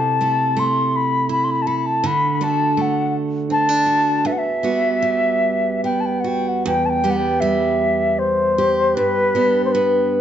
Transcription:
Already playing: C3 E4 A4 A5
0.21 A3 E4 A4
0.56 A3 C6
0.96 B5
1.29 E4 B5
1.44 C6
1.51 B5
1.62 A5
1.67 A4 B5
1.78 B5
1.86 A5
2.04 D3 B5
2.35 B5
2.41 A3 D4 F#4 A5
2.77 A3
2.81 F#5
3.50 C4 A5
3.69 D4
3.86 F#4
4.25 E2 E5
4.32 F#5
4.38 E5
4.63 G3 B3 F#4
5.02 G3
5.84 B3 G5
6.00 A5
6.06 G5
6.20 F#5
6.24 F#4 G5
6.48 F#5
6.66 E2 G5
6.86 G5 A5
7.04 G3 B3 G4
7.10 F#5
7.17 G5
7.40 G3 E5
8.19 C5
8.58 G4
8.95 G2 B4
9.35 B3 D4 G4
9.65 C5
9.72 B3 B4

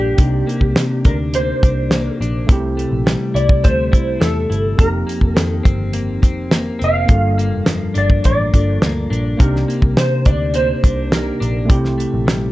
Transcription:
Already playing: A#1 G2 F3 A#3 D4 F4 G4 A#4 A5
0.17 C2 C3 A#3 D4 D#4, kick, closed hi-hat
0.21 G4
0.47 A#3, closed hi-hat
0.61 C2, kick
0.76 C3, snare, closed hi-hat
1.05 D2 D4 A#4, kick, closed hi-hat
1.34 A#3 C5, closed hi-hat
1.63 C2 D4, kick, closed hi-hat
1.91 A#3, snare, closed hi-hat
2.20 A#1 D4, closed hi-hat
2.47 C2 C3 A3 C4 E4, kick, closed hi-hat
2.52 G4
2.77 A3, closed hi-hat
2.91 A#1
3.06 G3, snare, closed hi-hat
3.34 C2 E4 D5, closed hi-hat
3.49 kick
3.64 D2 A3 C5, kick, closed hi-hat
3.92 C2 E4, kick, closed hi-hat
4.20 E2 A3 A4, snare, closed hi-hat
4.50 G1 E4, closed hi-hat
4.78 F1 F2 A#3 C4 D#4 A#4, kick, closed hi-hat
4.83 G4
5.07 A#3, closed hi-hat
5.21 F1, kick
5.34 F2 D#3 A4, snare, closed hi-hat
5.64 G1 C4, kick, closed hi-hat
5.93 A#3, closed hi-hat
6.22 F1 C4, kick, closed hi-hat
6.51 A#3, snare, closed hi-hat
6.79 F1 C4, closed hi-hat
6.84 F5
7.06 G1 G2 A#3 D4 F4, kick, closed hi-hat
7.11 A4
7.38 A#3, closed hi-hat
7.54 F1
7.66 F3, snare, closed hi-hat
7.94 G1 D4 D5, closed hi-hat
8.10 kick
8.24 A1 A#3 D5, kick, closed hi-hat
8.53 G1 A#3 D4 F4 A4, kick, closed hi-hat
8.82 D2 A#3, snare, closed hi-hat
9.10 A#1 D4, closed hi-hat
9.37 C2 C3 A#3 D4 D#4 A#4, kick, closed hi-hat
9.42 G4
9.56 snare
9.68 A#3, closed hi-hat
9.82 C2, kick
9.97 C3 C5, snare, closed hi-hat
10.25 D2 D4 D5, kick, closed hi-hat
10.54 A#3 C5, closed hi-hat
10.84 C2 D4, kick, closed hi-hat
11.11 A#3 D4 D#4 G4 A#4, snare, closed hi-hat
11.40 A#1 D4, closed hi-hat
11.65 A3 C4 E4
11.69 C2 C3 G4, kick, closed hi-hat
11.85 snare
11.98 A3, closed hi-hat
12.14 A#1
12.27 G3, snare, closed hi-hat

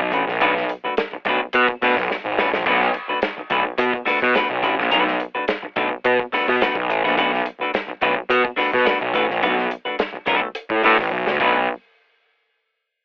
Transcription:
0.00 B1
0.12 A1 A3 D4 F#4 B4, kick, closed hi-hat
0.27 A#1, muted clean electric guitar stroke, snare
0.40 B1 A3 D4 F#4 B4, closed hi-hat
0.55 muted clean electric guitar stroke, snare
0.69 muted clean electric guitar stroke, closed hi-hat
0.84 A3 D4 F#4 B4, muted picked electric bass stroke
0.97 muted clean electric guitar stroke, snare, closed hi-hat
1.13 muted picked electric bass stroke, muted clean electric guitar stroke
1.25 B1 A3 D4 F#4, kick, closed hi-hat
1.29 B4
1.43 muted clean electric guitar stroke
1.53 B2, closed hi-hat
1.68 muted clean electric guitar stroke, kick
1.82 B2 A3 D4 F#4 B4, snare, open hi-hat
1.97 B1, muted clean electric guitar stroke, kick, snare
2.11 muted clean electric guitar stroke, snare
2.25 G#1
2.38 A1 A3 D4 F#4 B4, snare
2.53 A#1, muted clean electric guitar stroke, snare
2.66 B1 A3 D4 F#4 B4, kick, crash
2.81 snare
2.94 muted clean electric guitar stroke, closed hi-hat
3.09 A3 D4 F#4 B4, muted picked electric bass stroke
3.22 muted clean electric guitar stroke, snare, closed hi-hat
3.37 muted clean electric guitar stroke, muted picked electric bass stroke
3.50 B1 A3 D4 F#4 B4, kick, closed hi-hat
3.65 muted clean electric guitar stroke
3.78 B2, closed hi-hat
3.93 muted clean electric guitar stroke, kick
4.05 A3 D4 F#4 B4, muted picked electric bass stroke, snare, open hi-hat
4.20 B2, muted clean electric guitar stroke, kick, snare
4.34 A3 D4 F#4 B4, snare, closed hi-hat
4.49 B1, muted clean electric guitar stroke
4.62 A1 A3 D4 F#4 B4, kick, closed hi-hat
4.79 A#1, snare
4.90 B1 A3 D4 F#4 B4, closed hi-hat
5.06 muted clean electric guitar stroke, snare
5.19 muted clean electric guitar stroke, closed hi-hat
5.35 A3 D4 F#4 B4, muted picked electric bass stroke
5.47 muted clean electric guitar stroke, snare, closed hi-hat
5.62 muted clean electric guitar stroke, muted picked electric bass stroke
5.76 B1 A3 D4 F#4 B4, kick, closed hi-hat
5.90 muted clean electric guitar stroke
6.05 B2, closed hi-hat
6.19 muted clean electric guitar stroke, kick
6.33 A3 D4 F#4 B4, muted picked electric bass stroke, snare, open hi-hat
6.48 B2, muted clean electric guitar stroke, kick, snare
6.61 A3 D4 F#4 B4, snare, closed hi-hat
6.75 B1, kick
6.89 A1, muted clean electric guitar stroke, closed hi-hat
7.04 A#1 A3 D4 F#4 B4, snare
7.17 B1 A3 D4 F#4 B4, kick, closed hi-hat
7.34 snare
7.46 muted clean electric guitar stroke, closed hi-hat
7.60 A3 D4 F#4 B4, muted picked electric bass stroke
7.73 muted clean electric guitar stroke, snare, closed hi-hat
7.88 muted picked electric bass stroke, muted clean electric guitar stroke
8.01 B1 A3 D4 F#4 B4, kick, closed hi-hat
8.16 muted clean electric guitar stroke
8.30 B2, closed hi-hat
8.45 muted clean electric guitar stroke, kick
8.56 A3 D4 F#4 B4, muted picked electric bass stroke, snare, open hi-hat
8.72 B2, muted clean electric guitar stroke, kick, snare
8.85 A3 D4 F#4 B4, snare, closed hi-hat
9.00 B1, muted clean electric guitar stroke
9.14 A1 A3 D4 F#4 B4, kick, closed hi-hat
9.30 A#1, snare
9.42 B1 A3 D4 F#4 B4, closed hi-hat
9.59 snare
9.71 muted clean electric guitar stroke, closed hi-hat
9.85 A3 D4 F#4 B4, muted picked electric bass stroke
9.98 muted clean electric guitar stroke, snare, closed hi-hat
10.13 muted clean electric guitar stroke, muted picked electric bass stroke
10.26 B1 A3 D4 F#4 B4, kick, closed hi-hat
10.42 muted clean electric guitar stroke
10.55 closed hi-hat
10.70 A2, muted clean electric guitar stroke, kick
10.83 A2 A3 D4 F#4 B4, snare, open hi-hat
10.99 A1, kick, snare
11.11 B1, muted clean electric guitar stroke
11.26 D2, snare
11.40 B1 A3 D4 F#4 B4, kick, crash

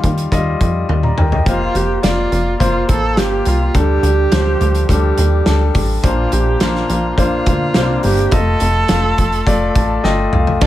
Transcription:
Already playing: D#3 G3 F4 D#5 F5
0.04 D#2, kick, closed hi-hat
0.18 closed hi-hat
0.32 D#2 G3 F4 D#5, kick, closed hi-hat
0.61 F2, kick, closed hi-hat
0.89 D#2, high tom
1.03 D5 A#5, mid tom
1.18 D#2 A#4 G5, mid tom
1.32 G4 D#5, floor tom
1.46 F1 A#3 F4 C5, kick, closed hi-hat
1.75 F1 G4, closed hi-hat
2.03 F1 A#3 F4 D5, snare, closed hi-hat
2.32 F1, closed hi-hat
2.60 F1 A#3 F4 C5, kick, closed hi-hat
2.89 A1 A4, kick, closed hi-hat
3.17 G1 A#3 F4 G4, snare, closed hi-hat
3.45 C2 F4, closed hi-hat
3.74 D2 D3 G3 D4 G4 A4, kick, closed hi-hat
4.03 D2, closed hi-hat
4.32 D2 F3 D4 C5, snare, closed hi-hat
4.38 G3
4.61 D2, closed hi-hat
4.75 closed hi-hat
4.89 D2 G3 D4 G4 A4, kick, closed hi-hat
5.18 D#2, closed hi-hat
5.46 D2 G3 D4 A4, snare, closed hi-hat
5.75 A1, kick, open hi-hat
6.03 A#1 A#2 A#3 D4 F4 C5, kick, closed hi-hat
6.32 A#1 G4, closed hi-hat
6.60 A#1 A#3 D4 F4 C5, snare, closed hi-hat
6.75 snare
6.90 A#1, closed hi-hat
7.17 A#1 A#3 D4 F4 C5, kick, closed hi-hat
7.46 D2, kick, closed hi-hat
7.74 C2 A#3 C4 C5, snare, closed hi-hat
7.81 D4
8.03 G1 G4, open hi-hat
8.17 closed hi-hat
8.31 F1 A3 F4 A4 D#5, kick, closed hi-hat
8.60 F1, closed hi-hat
8.88 F1 A3 F4 F5, snare, closed hi-hat
9.18 F1, kick, closed hi-hat
9.33 closed hi-hat
9.46 F1 A3 F4 D5, kick, closed hi-hat
9.75 A1 A5, kick, closed hi-hat
10.04 G1 A3 F4 D#5 G5, snare
10.32 C2 F5, mid tom
10.47 floor tom
10.61 D2 D3 F3 A3 D4 F4 D5, kick, crash

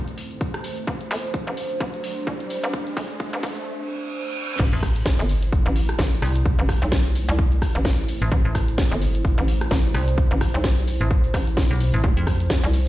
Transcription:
Already playing: A3 E4 C5, riser
0.08 closed hi-hat
0.18 open hi-hat
0.31 closed hi-hat
0.41 kick, closed hi-hat
0.54 cross-stick, closed hi-hat
0.64 open hi-hat
0.77 closed hi-hat
0.87 A1 D4, kick, closed hi-hat
1.01 closed hi-hat
1.11 G1, open hi-hat
1.34 kick, closed hi-hat
1.47 A1, closed hi-hat
1.57 open hi-hat
1.71 closed hi-hat
1.80 A1, kick, closed hi-hat
1.94 closed hi-hat
2.04 open hi-hat
2.27 C2, kick, closed hi-hat
2.40 closed hi-hat
2.50 open hi-hat
2.64 A1, closed hi-hat
2.73 kick, closed hi-hat
2.87 closed hi-hat
2.97 G1, kick, open hi-hat
3.10 closed hi-hat
3.20 kick, closed hi-hat
3.33 A1, closed hi-hat
3.43 A1, kick, open hi-hat
3.57 closed hi-hat
3.66 reverse cymbal
4.59 A1 A3 E4 C5, kick, crash, sub drop, shaker
4.73 A1, closed hi-hat, shaker
4.83 kick, cross-stick, open hi-hat, shaker
4.96 closed hi-hat, shaker
5.06 kick, snare, shaker
5.19 G1, closed hi-hat, shaker
5.29 open hi-hat, shaker
5.42 closed hi-hat, shaker
5.53 kick, shaker
5.66 A1, closed hi-hat, shaker
5.76 open hi-hat, shaker
5.89 cross-stick, closed hi-hat, shaker
5.99 A1, kick, snare, shaker
6.12 closed hi-hat, shaker
6.22 C2, cross-stick, open hi-hat, shaker
6.36 closed hi-hat, shaker
6.46 kick, shaker
6.59 A1, closed hi-hat, shaker
6.69 kick, cross-stick, open hi-hat, shaker
6.82 B1, closed hi-hat, shaker
6.92 kick, snare, shaker
7.05 closed hi-hat, shaker
7.15 open hi-hat, shaker
7.29 C2, closed hi-hat, shaker
7.39 kick, shaker
7.52 closed hi-hat, shaker
7.62 kick, cross-stick, open hi-hat, shaker
7.75 A1, closed hi-hat, shaker
7.85 kick, snare, shaker
7.99 closed hi-hat, shaker
8.09 open hi-hat, shaker
8.22 A1, closed hi-hat, shaker
8.32 A1, kick, shaker
8.45 A1, closed hi-hat, shaker
8.55 kick, cross-stick, open hi-hat, shaker
8.68 closed hi-hat, shaker
8.78 kick, snare, shaker
8.91 G1, closed hi-hat, shaker
9.02 open hi-hat, shaker
9.15 closed hi-hat, shaker
9.25 kick, shaker
9.38 A1, closed hi-hat, shaker
9.48 open hi-hat, shaker
9.61 cross-stick, closed hi-hat, shaker
9.71 A1, kick, snare, shaker
9.85 closed hi-hat, shaker
9.94 C2, cross-stick, open hi-hat, shaker
10.08 closed hi-hat, shaker
10.18 kick, shaker
10.31 A1, closed hi-hat, shaker
10.41 kick, cross-stick, open hi-hat, shaker
10.54 B1, closed hi-hat, shaker
10.64 kick, snare, shaker
10.78 closed hi-hat, shaker
10.88 open hi-hat, shaker
11.01 A1, closed hi-hat, shaker
11.11 kick, shaker
11.24 closed hi-hat, shaker
11.34 A1, kick, cross-stick, open hi-hat, shaker
11.47 closed hi-hat, shaker
11.57 kick, snare, shaker
11.70 B1, closed hi-hat, shaker
11.81 open hi-hat, shaker
11.94 A1, closed hi-hat, shaker
12.04 F1 A3 F4, kick, shaker
12.17 F2, closed hi-hat, shaker
12.27 kick, cross-stick, open hi-hat, shaker
12.40 closed hi-hat, shaker
12.50 kick, snare, shaker
12.64 C2, closed hi-hat, shaker
12.74 open hi-hat, shaker

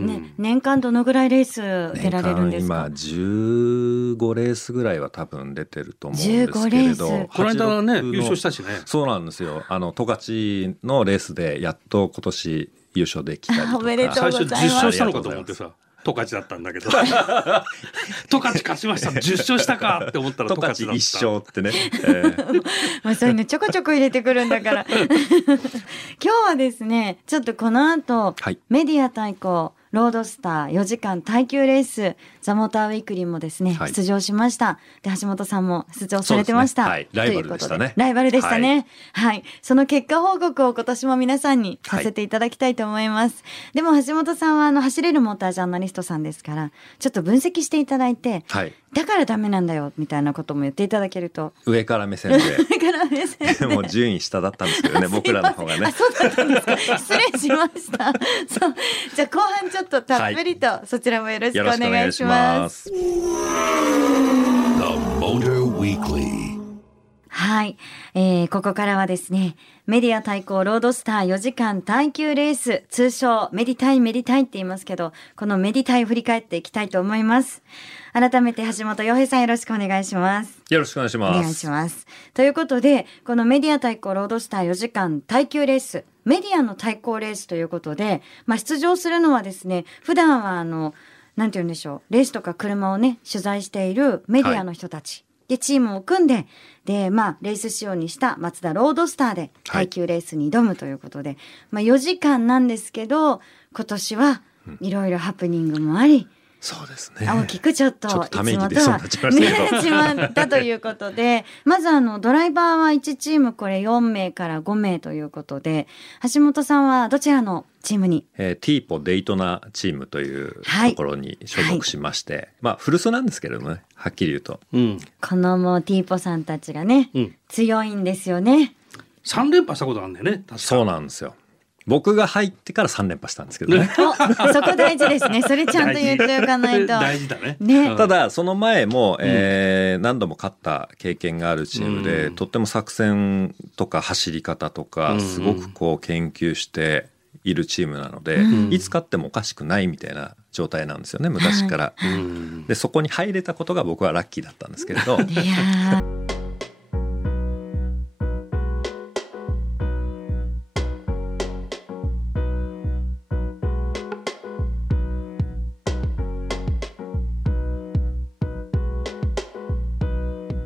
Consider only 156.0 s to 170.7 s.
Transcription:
Already playing: F#1 F#3 C#4 A#4
156.29 F#3 C#4 A#4, cross-stick, snare
156.61 snare
156.93 A#1 F#3 C#4 A#4
157.25 B1 F#3 D#4 B4
157.74 B1
158.20 A#1 F#3 D#4 B4
158.52 B1 G#3 F#4 B4
158.84 G#3 F#4 B4, snare
159.16 cross-stick, snare
159.33 G#3 F#4 B4
159.49 A#1
159.80 B1 F#3 D#4 B4
160.29 A#1
160.76 B1 F#3 D#4 B4, cross-stick, snare
161.08 F#1 F#3 C#4 A#4
161.40 F#3 C#4 A#4, cross-stick, snare
161.72 snare
161.89 F#3 C#4 A#4
162.04 A#1
162.35 B1 F#3 D#4 B4
162.84 B1
163.31 A#1 F#3 D#4 B4
163.63 B1 G#3 F#4 B4
163.94 G#3 F#4 B4, snare
164.12 cross-stick
164.27 cross-stick, snare
164.43 G#3 F#4 B4
164.59 A#1
164.90 B1 F#3 D#4 B4, kick
165.39 A#1, kick
165.86 B1 F#3 D#4 B4, cross-stick, snare
166.03 kick
166.18 F#1 F#3 C#4 A#4
166.50 F#3 C#4 A#4, cross-stick, snare
166.68 kick
166.82 snare
166.99 F#3 C#4 A#4
167.14 A#1
167.46 B1 F#3 D#4 B4, kick
167.95 B1, kick
168.41 A#1 F#3 D#4 B4, kick
168.73 B1 G#3 F#4 B4, kick
169.05 G#3 F#4 B4, snare
169.23 kick
169.37 cross-stick, snare
169.54 G#3 F#4 B4
169.69 A#1
170.01 B1 F#3 D#4 B4, kick
170.50 A#1, kick

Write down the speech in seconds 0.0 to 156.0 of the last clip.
ね年間どのぐらいレース出られるんですか？年間今15レースぐらいは多分出てると思うんですけ15レース。れどこの間ね、86の優勝したしね。そうなんですよ。あの十勝のレースでやっと今年優勝できたりとか。あ おめでとう最初ございます。10勝したのかと思ってさ、十勝だったんだけど。十 勝勝ちました、10勝したかって思ったら十十勝だった。勝一勝ってね、えーまあそういうのちょこちょこ入れてくるんだから。今 日はですね、ちょっとこの後、はいメディア対抗、ロードスター4時間耐久レース、ザ・モーターウィークリーもですね、はい出場しました。で、橋本さんも出場されてました。ねはいライバルでしたねライバルでしたね。はい。その結果報告を今年も皆さんにさせていただきたいと思います。でも橋本さんはあの走れるモータージャーナリストさんですから、ちょっと分析していただいて、はいだからダメなんだよ、みたいなことも言っていただけると。上から目線で だから目線ででも順位下だったんですけどね僕らの方がねあ、そうだったんですか。失礼しました。そう。じゃあ後半ちょっとたっぷりと、そちらもよろしくお願いしま。ます.はい、えー。ここからはですね、メディア対抗ロードスター4時間耐久レース、通称メディタイメディタイって言いますけど、このメディタイを振り返っていきたいと思います。改めて橋本洋平さんよろしくお願いします。よろしくお願いしおます願いします。ということで、このメディア対抗ロードスター4時間耐久レース、メディアの対抗レースということで、まあ出場するのはですね、普段はあの、なんて言うんでしょう、レースとか車をね、取材しているメディアの人たち。で、チームを組んで、で、まあ、レース仕様にしたマツダロードスターで耐久レースに挑むということで、まあ4時間なんですけど、今年はいろいろハプニングもあり、そうですね。大きくちょっとちょっとため息出そうはになっちゃいましたけど。ねしまったということで、まずあの、ドライバーは1チームこれ4名から5名ということで、橋本さんはどちらのチームに？えー、ティーポデイトナチームというはい。ところに所属しまして、まあ古巣なんですけれどもねはっきり言うと。うん。このもうティーポさんたちがね、うん。強いんですよね。3連覇したことあるんだよね、確か。そうなんですよ 僕が入ってから3連覇したんですけどね。お、そこ大事ですね。それちゃんと言っておかないと。大事。だね。ね。うん。ただその前も、えー何度も勝った経験があるチームで、うん。とっても作戦とか走り方とかうん。すごくこう研究しているチームなので、うん。いつ勝ってもおかしくないみたいな状態なんですよね昔から。うん。でそこに入れたことが僕はラッキーだったんですけれど